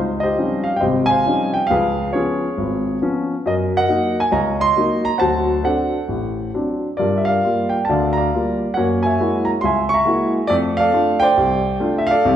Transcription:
0.00 0.32 C#2 medium
0.00 0.37 D#4 medium
0.00 0.78 F4 medium
0.20 1.08 G4 medium
0.20 0.79 C5 medium
0.20 0.68 D#5 medium
0.38 0.69 F3 soft
0.38 0.69 G3 soft
0.38 0.69 C4 soft
0.38 0.70 C#4 soft
0.38 0.70 D#4 medium
0.64 0.81 F5 medium
0.76 1.66 D#5 medium
0.76 0.84 G5 medium
0.81 1.21 G#1 medium
0.81 1.21 C3 medium
0.81 1.09 C5 medium
1.06 1.65 F5 medium
1.06 1.50 G#5 loud
1.11 1.66 C5 medium
1.26 1.58 F3 soft
1.26 1.58 G3 soft
1.26 1.58 C4 soft
1.26 1.58 C#4 soft
1.26 1.58 D#4 medium
1.54 1.70 G5 medium
1.67 2.09 C#2 medium
1.67 2.09 F3 medium
1.67 2.14 F5 medium
1.71 2.15 G#4 medium
1.71 2.55 B4 medium
2.13 2.46 F3 soft
2.13 2.46 B3 soft
2.13 2.46 C#4 medium
2.13 2.99 F4 soft
2.13 2.99 G#4 medium
2.13 2.98 C#5 medium
2.58 2.96 G#1 medium
3.02 3.33 F3 medium
3.02 3.33 B3 soft
3.02 3.34 C#4 medium
3.46 3.83 F#2 medium
3.46 3.75 A#4 medium
3.46 3.54 D#5 medium
3.77 4.59 A#4 medium
3.77 4.31 D#5 medium
3.77 4.21 F#5 loud
3.88 4.19 F#3 soft
3.88 4.20 A#3 soft
3.88 4.20 D#4 medium
4.20 4.34 G#5 medium
4.32 4.70 C#2 medium
4.32 5.16 C#5 medium
4.32 4.59 D#5 medium
4.32 4.63 A#5 medium
4.60 5.15 D#5 medium
4.60 5.07 C6 loud
4.77 5.08 F#3 medium
4.77 5.08 A#3 medium
4.77 5.08 D#4 medium
5.05 5.19 A#5 loud
5.18 5.59 D2 medium
5.18 5.59 F#3 medium
5.18 5.62 C5 medium
5.18 5.63 F#5 medium
5.18 5.65 A5 medium
5.64 5.95 F#3 soft
5.64 5.95 C4 soft
5.64 5.96 D4 medium
5.64 6.50 A4 soft
5.64 6.50 C5 soft
5.64 6.50 F#5 medium
6.08 6.48 A1 medium
6.54 6.86 F#3 soft
6.54 6.87 C4 soft
6.54 6.87 D4 medium
6.97 7.38 G2 medium
6.97 7.43 F4 medium
6.97 7.26 A#4 medium
6.97 7.20 D5 medium
7.17 7.28 E5 medium
7.25 8.14 A#4 soft
7.25 7.88 D5 medium
7.25 7.73 F5 medium
7.44 7.76 G3 soft
7.44 7.76 A#3 soft
7.44 7.76 F4 medium
7.69 7.85 G5 medium
7.85 8.18 A5 medium
7.89 8.27 D2 medium
7.89 8.27 D3 medium
7.89 8.16 D5 medium
7.89 8.16 F5 medium
8.13 8.56 A#5 medium
8.17 8.72 D5 medium
8.17 8.72 F5 medium
8.34 8.64 G3 soft
8.34 8.64 A#3 soft
8.34 8.64 F4 medium
8.74 9.15 F#2 medium
8.74 9.15 A#3 medium
8.74 9.59 A#4 medium
8.74 9.04 C#5 medium
8.74 8.81 F#5 medium
9.03 9.88 C#5 medium
9.03 9.63 E5 medium
9.03 9.49 G#5 medium
9.20 9.51 G#3 soft
9.20 9.51 A#3 soft
9.20 9.51 E4 soft
9.20 9.51 F#4 medium
9.45 9.50 A#5 medium
9.61 10.01 C#2 medium
9.61 9.92 E5 medium
9.61 9.89 C6 medium
9.65 10.47 G#5 medium
9.89 10.31 C#6 loud
9.94 10.46 E5 medium
9.94 10.46 A#5 medium
10.05 10.37 G#3 medium
10.05 10.37 A#3 soft
10.05 10.37 E4 medium
10.05 10.37 F#4 medium
10.47 10.87 F2 medium
10.47 10.88 A3 medium
10.47 10.78 A4 medium
10.47 10.54 D5 loud
10.77 11.63 A4 medium
10.77 11.22 D5 medium
10.77 11.19 F5 loud
10.93 11.25 A3 medium
10.93 11.25 D4 medium
10.93 11.25 F4 medium
11.20 12.07 C5 medium
11.20 12.07 D5 medium
11.20 11.96 G5 loud
11.37 11.76 C2 medium
11.80 12.12 A3 medium
11.80 12.12 D4 medium
11.80 12.12 F4 medium
11.98 12.09 E5 medium
12.07 12.35 A4 medium
12.07 12.35 F5 loud
12.11 12.35 D5 medium
12.25 12.35 C2 medium
12.25 12.35 C3 medium

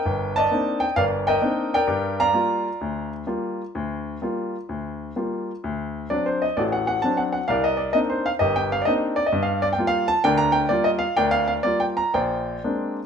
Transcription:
0.00 0.79 A#4 medium
0.00 0.36 D#5 medium
0.00 0.37 G5 medium
0.05 0.46 G1 medium
0.36 0.96 D5 medium
0.36 1.24 D#5 medium
0.36 0.84 A5 medium
0.51 0.84 A#3 medium
0.51 0.84 C4 soft
0.51 0.84 D4 soft
0.51 0.84 D#4 medium
0.80 0.96 G5 medium
0.96 1.36 G1 medium
0.96 1.27 A#4 medium
0.96 1.73 D5 medium
0.96 1.03 F5 medium
1.27 1.74 A#4 medium
1.27 1.84 D#5 medium
1.27 1.73 G5 medium
1.41 1.74 A#3 medium
1.41 1.75 C4 soft
1.41 1.75 D4 soft
1.41 1.75 D#4 medium
1.74 2.63 A#4 medium
1.74 2.19 D5 medium
1.74 2.21 G5 medium
1.87 2.28 G2 medium
1.87 2.28 G3 medium
2.20 3.10 D5 medium
2.20 3.10 F5 medium
2.20 3.10 A#5 loud
2.33 2.67 G3 soft
2.33 2.67 A#3 soft
2.33 2.67 F4 medium
2.81 3.22 D2 medium
3.27 3.61 G3 soft
3.27 3.61 A#3 soft
3.27 3.61 F4 medium
3.75 4.16 D2 medium
4.22 4.55 G3 soft
4.22 4.55 A#3 soft
4.22 4.55 F4 soft
4.69 5.10 D2 medium
5.16 5.50 G3 soft
5.16 5.50 A#3 soft
5.16 5.50 F4 medium
5.64 6.05 D2 medium
6.10 6.44 F#3 soft
6.10 6.45 C4 soft
6.10 6.45 D4 medium
6.10 6.27 D5 medium
6.26 6.41 C5 medium
6.42 6.58 D#5 medium
6.57 6.97 A1 medium
6.57 6.97 A2 medium
6.57 7.46 F#4 medium
6.57 7.46 A4 medium
6.57 6.62 D5 medium
6.72 6.86 F#5 medium
6.87 7.04 F#5 medium
7.02 7.36 F#3 soft
7.02 7.37 C4 soft
7.02 7.37 D4 medium
7.02 7.19 A5 medium
7.17 7.22 F#5 medium
7.32 7.49 F#5 medium
7.48 7.89 C2 medium
7.48 8.38 A#4 medium
7.48 7.76 D5 medium
7.48 7.64 F5 medium
7.64 7.80 D#5 medium
7.77 7.93 D5 medium
7.93 8.28 A#3 soft
7.93 8.28 C4 soft
7.93 8.28 D4 soft
7.93 8.28 D#4 medium
7.93 7.98 D#5 medium
8.10 8.24 C5 medium
8.26 8.31 F5 medium
8.39 8.81 G1 medium
8.39 9.28 G4 medium
8.39 9.28 A#4 medium
8.39 8.56 D#5 medium
8.56 8.72 G5 medium
8.72 8.83 F5 medium
8.82 8.86 D5 medium
8.82 8.92 D#5 medium
8.87 9.19 A#3 soft
8.87 9.19 C4 soft
8.87 9.19 D4 soft
8.87 9.19 D#4 medium
9.16 9.26 D5 medium
9.26 9.41 D#5 medium
9.33 9.72 G2 medium
9.43 9.64 F5 medium
9.62 9.67 D5 medium
9.73 9.87 G5 medium
9.78 10.11 G3 medium
9.78 10.11 A#3 medium
9.78 10.11 F4 medium
9.87 10.07 F5 medium
10.08 10.24 A5 loud
10.24 10.65 D2 medium
10.24 10.65 D3 medium
10.24 11.14 A#4 medium
10.24 10.67 D5 medium
10.24 10.38 G5 loud
10.38 10.55 A#5 loud
10.52 10.70 G5 medium
10.69 11.04 G3 medium
10.69 11.04 A#3 medium
10.69 11.04 F4 medium
10.69 10.84 D5 medium
10.84 10.89 D#5 medium
10.99 11.15 F5 medium
11.17 11.58 D2 medium
11.17 12.09 A#4 medium
11.17 11.62 D5 medium
11.17 11.31 G5 loud
11.31 11.46 F5 medium
11.48 11.53 F5 medium
11.63 11.98 G3 soft
11.63 11.99 A#3 soft
11.63 11.99 F4 medium
11.63 11.80 D5 medium
11.80 11.85 G5 medium
11.97 12.13 A#5 medium
12.14 12.56 A#1 medium
12.14 13.06 C5 medium
12.14 13.06 D5 medium
12.14 12.92 G5 medium
12.64 12.98 G#3 soft
12.64 12.98 A#3 soft
12.64 12.98 C4 soft
12.64 12.98 D4 soft

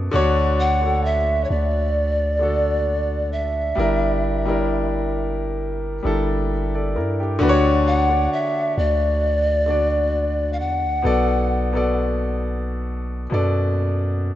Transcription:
0.00 0.15 B2 medium
0.00 0.16 B3 medium
0.00 0.15 A4 medium
0.00 0.15 D5 medium
0.11 1.46 D2 loud
0.11 0.78 D3 loud
0.11 0.79 D4 loud
0.11 0.80 F#4 medium
0.16 0.80 C#5 loud
0.60 1.07 F#5 loud
0.82 2.31 D3 medium
0.82 2.32 D4 medium
0.82 2.33 F#4 medium
0.82 2.33 A4 medium
1.05 1.46 E5 loud
1.44 1.52 C#5 medium
1.50 3.73 D2 medium
1.50 3.32 D5 loud
2.39 3.69 D3 medium
2.39 3.70 D4 medium
2.39 3.70 F#4 medium
2.43 3.71 A4 medium
3.32 4.64 E5 medium
3.75 6.01 G1 loud
3.75 4.42 G3 medium
3.75 4.43 D4 medium
3.75 4.43 E4 medium
3.79 4.44 A#4 loud
4.45 5.95 G3 medium
4.45 5.96 D4 medium
4.45 5.96 E4 medium
4.50 5.97 A#4 medium
6.03 6.97 G1 loud
6.03 7.33 G3 medium
6.03 6.50 D4 medium
6.03 6.50 E4 medium
6.07 6.51 A4 medium
6.75 6.95 A4 medium
6.75 6.95 D5 medium
6.96 7.39 G2 medium
6.96 7.19 E4 medium
6.96 7.19 A#4 medium
7.20 7.38 D4 medium
7.20 7.63 G4 medium
7.39 8.28 D2 loud
7.39 8.05 D3 loud
7.39 8.06 D4 loud
7.39 8.07 F#4 loud
7.39 7.49 B4 medium
7.49 8.11 C#5 loud
7.88 8.34 F#5 loud
8.09 9.59 D3 medium
8.09 9.59 D4 medium
8.09 9.60 F#4 medium
8.09 9.61 D5 medium
8.33 8.80 E5 loud
8.78 10.61 D2 loud
8.78 10.55 D5 loud
9.66 10.96 D3 medium
9.66 10.97 D4 medium
9.66 10.97 F#4 medium
9.70 10.98 D5 medium
10.53 10.61 F5 medium
10.59 10.85 E2 medium
10.59 11.96 F#5 loud
10.84 11.04 D2 loud
11.02 13.28 B1 loud
11.02 11.69 B2 medium
11.02 11.70 B3 medium
11.02 11.70 A4 medium
11.07 11.71 D5 loud
11.72 13.22 B2 medium
11.72 13.23 B3 medium
11.72 13.24 A4 medium
11.77 13.24 D5 loud
13.30 14.36 F#2 loud
13.30 14.36 B2 medium
13.30 14.36 B3 medium
13.30 14.36 A4 medium
13.30 14.36 D5 loud

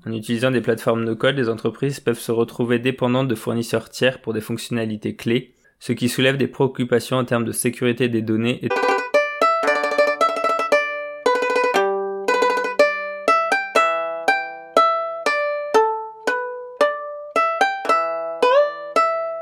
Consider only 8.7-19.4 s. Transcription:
8.76 8.81 G4 soft
8.76 8.82 B4 medium
8.82 8.87 G4 soft
8.82 8.90 B4 medium
8.88 8.96 G4 medium
8.88 8.97 B4 medium
8.98 9.05 B4 soft
9.14 9.38 D5 medium
9.41 9.65 E5 medium
9.63 12.76 D3 medium
9.67 9.74 D5 medium
9.75 9.82 D5 medium
9.83 9.90 D5 medium
9.91 9.97 D5 medium
9.98 10.05 D5 medium
10.07 10.13 D5 medium
10.21 10.27 E5 medium
10.29 10.35 E5 soft
10.36 10.43 E5 medium
10.44 10.48 E5 medium
10.49 10.57 E5 medium
10.59 10.66 E5 medium
10.72 11.22 D5 medium
11.26 11.33 B4 medium
11.35 11.41 B4 medium
11.42 11.48 B4 medium
11.50 11.54 B4 medium
11.56 11.62 B4 medium
11.64 11.70 B4 medium
11.74 14.74 G3 medium
11.74 12.23 G4 medium
12.28 12.33 B4 medium
12.34 12.41 B4 medium
12.42 12.49 B4 medium
12.50 12.56 B4 medium
12.57 12.63 B4 medium
12.64 12.70 B4 medium
12.79 13.25 D5 medium
13.28 13.51 E5 medium
13.52 13.75 G5 medium
13.75 16.78 E3 medium
13.75 14.22 E5 medium
14.28 14.73 G5 medium
14.77 15.22 E5 medium
15.26 15.72 D5 medium
15.74 16.22 A4 medium
16.27 16.76 B4 medium
16.81 17.30 D5 medium
17.36 17.60 E5 medium
17.61 17.86 G5 medium
17.85 19.41 E3 soft
17.89 18.39 E5 medium
18.42 18.91 D5 medium
18.96 19.41 E5 medium

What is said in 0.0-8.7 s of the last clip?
En utilisant des plateformes no-code, les entreprises peuvent se retrouver dépendantes de fournisseurs tiers pour des fonctionnalités clés, ce qui soulève des préoccupations en termes de sécurité des données et